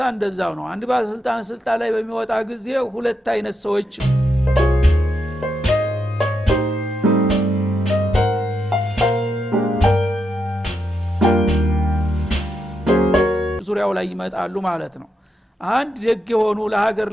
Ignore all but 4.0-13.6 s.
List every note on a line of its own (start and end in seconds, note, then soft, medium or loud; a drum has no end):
4.00 4.81 C2 medium
4.00 4.58 G#4 medium
4.00 4.46 C5 medium
4.00 5.68 D#5 medium
4.00 snare soft
4.00 hi-hat pedal soft
4.47 4.56 C5 medium
4.56 6.17 F4 soft
4.56 6.18 G#4 soft
4.56 5.41 C#5 medium
4.56 snare soft
4.83 5.63 D#2 medium
4.83 brush sweep soft
4.83 snare soft
5.43 5.68 C5 medium
5.64 6.44 G#2 medium
5.64 snare soft
5.64 hi-hat pedal medium
5.68 6.23 D#5 medium
6.20 6.45 C#5 medium
6.20 snare soft
6.46 7.27 A2 medium
6.46 7.04 D#4 medium
6.46 8.10 G4 medium
6.46 7.33 C5 medium
6.46 brush sweep soft
6.46 snare soft
7.04 8.08 G3 medium
7.04 8.08 A3 medium
7.04 8.08 C4 medium
7.04 8.09 D#4 medium
7.29 8.10 G2 medium
7.29 7.88 D5 medium
7.29 snare soft
7.29 hi-hat pedal medium
7.86 snare soft
7.90 8.16 D#5 medium
8.13 8.94 G#2 medium
8.13 9.00 A#4 medium
8.13 8.99 C5 medium
8.13 8.72 F#5 medium
8.13 brush sweep soft
8.13 snare soft
8.72 8.99 F5 medium
8.97 9.78 A#2 medium
8.97 snare medium
8.97 hi-hat pedal soft
9.01 9.78 A#4 medium
9.01 9.78 C5 medium
9.01 9.85 F5 medium
9.52 9.77 G#3 soft
9.52 9.77 A#3 soft
9.52 9.78 D4 soft
9.52 9.78 G4 medium
9.80 10.61 G2 medium
9.80 11.23 D5 medium
9.80 11.17 G5 medium
9.80 brush sweep soft
9.80 snare soft
9.85 11.23 A#4 medium
10.64 11.45 F2 medium
10.64 snare medium
10.64 hi-hat pedal soft
11.21 11.45 G3 medium
11.21 11.45 A#3 medium
11.21 11.45 D4 medium
11.21 11.45 F4 medium
11.21 12.84 A#4 medium
11.21 12.84 D5 medium
11.21 12.28 G5 medium
11.21 snare soft
11.47 12.28 D#2 medium
11.47 brush sweep soft
11.47 snare soft
12.30 13.10 D2 medium
12.30 snare medium
12.30 hi-hat pedal medium
12.86 13.10 F#3 medium
12.86 13.10 A#3 medium
12.86 13.11 C#4 medium
12.86 13.11 G#4 medium
12.86 13.15 C5 medium
12.86 snare soft
13.13 13.59 D#2 medium
13.13 13.59 F#4 medium
13.13 13.59 A#4 medium
13.13 13.59 C#5 medium
13.13 brush sweep soft
13.13 snare soft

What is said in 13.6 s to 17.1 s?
ዙሪያው ላይ ይመጣሉ ማለት ነው። አንድ ደግ የሆኑ ለሀገር